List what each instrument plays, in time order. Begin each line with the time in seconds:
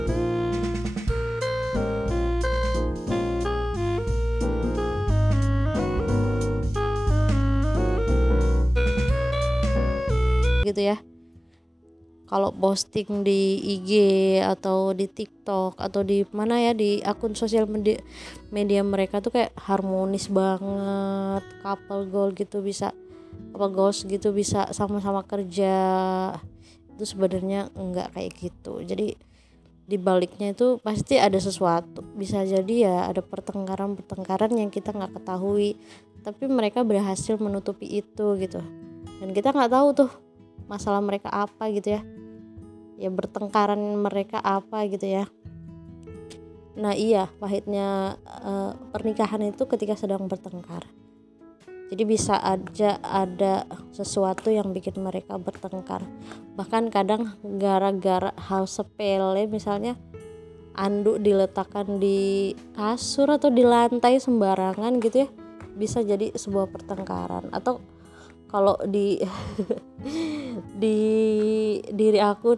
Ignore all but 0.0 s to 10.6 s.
0.06 upright bass A#1, grand piano F3 A#3 D#4 G#4 C5, alto saxophone F4, open hi-hat
0.52 snare
0.63 snare
0.74 snare
0.85 snare
0.94 muted upright bass stroke, snare
1.07 upright bass A#1, alto saxophone A#4, kick, crash
1.41 alto saxophone C5, closed hi-hat
1.63 open hi-hat
1.73 upright bass A1, grand piano G#3 C#4 G4 C5 D#5, alto saxophone A#4, open hi-hat
2.06 upright bass A#1, open hi-hat
2.11 alto saxophone F4
2.41 alto saxophone C5, closed hi-hat
2.52 snare
2.63 snare, open hi-hat
2.74 grand piano F3 A#3 D#4 G#4 C5, closed hi-hat
2.94 muted upright bass stroke, open hi-hat
3.07 upright bass A#1, grand piano G#3 C#4 G4 C5 D#5, open hi-hat
3.11 alto saxophone F4
3.41 closed hi-hat
3.45 alto saxophone G#4
3.73 upright bass G#1, alto saxophone F4, open hi-hat
3.98 alto saxophone A#4
4.07 upright bass A#1, open hi-hat
4.40 grand piano E3 A3 D4 G4 B4, closed hi-hat
4.62 grand piano F3 A#3 D#4 G#4 C5, open hi-hat
4.75 alto saxophone G#4, open hi-hat
4.95 upright bass G1
5.07 upright bass G#1, alto saxophone D#4, open hi-hat
5.30 alto saxophone C#4, snare
5.42 closed hi-hat
5.66 alto saxophone D#4
5.73 upright bass F#1, grand piano D#3 G#3 C#4 F#4 B4, snare, open hi-hat
5.79 alto saxophone F#4
5.96 alto saxophone A#4, kick
6.07 upright bass G#1, grand piano D#3 G#3 B3 C#4 F#4, open hi-hat
6.41 closed hi-hat
6.63 kick, open hi-hat
6.74 alto saxophone G#4, closed hi-hat
6.96 open hi-hat
7.07 upright bass G#1, alto saxophone D#4, open hi-hat
7.29 alto saxophone C#4, snare, ride
7.62 alto saxophone D#4, open hi-hat
7.74 grand piano F3 A#3 D#4 G#4 C#5, alto saxophone F#4, open hi-hat
7.98 alto saxophone A#4
8.07 upright bass B1, grand piano E3 A3 D4 G4 C5, open hi-hat
8.30 grand piano D#3 G#3 C#4 F#4 B4
8.41 open hi-hat
8.76 alto saxophone B4
8.86 snare
8.95 upright bass C2, snare
9.08 upright bass B1, alto saxophone C#5, kick, crash
9.32 alto saxophone D5
9.41 closed hi-hat
9.63 alto saxophone C#5, snare, ride
9.75 grand piano G#3 C#4 F#4 B4 D5
9.96 muted upright bass stroke
10.07 upright bass B1, alto saxophone A4, open hi-hat
10.43 alto saxophone B4, closed hi-hat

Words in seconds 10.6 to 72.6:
gitu ya. Kalau posting di IG atau di TikTok atau di mana ya di akun sosial media, media mereka tuh kayak harmonis banget. Couple goal gitu bisa apa goals gitu bisa sama-sama kerja. Itu sebenarnya enggak kayak gitu. Jadi di baliknya itu pasti ada sesuatu. Bisa jadi ya ada pertengkaran-pertengkaran yang kita nggak ketahui. Tapi mereka berhasil menutupi itu gitu dan kita nggak tahu tuh masalah mereka apa gitu ya. Ya bertengkaran mereka apa gitu ya. Nah iya pahitnya uh, pernikahan itu ketika sedang bertengkar. Jadi bisa aja ada sesuatu yang bikin mereka bertengkar. Bahkan kadang gara-gara hal sepele misalnya anduk diletakkan di kasur atau di lantai sembarangan gitu ya bisa jadi sebuah pertengkaran. Atau kalau di di diri aku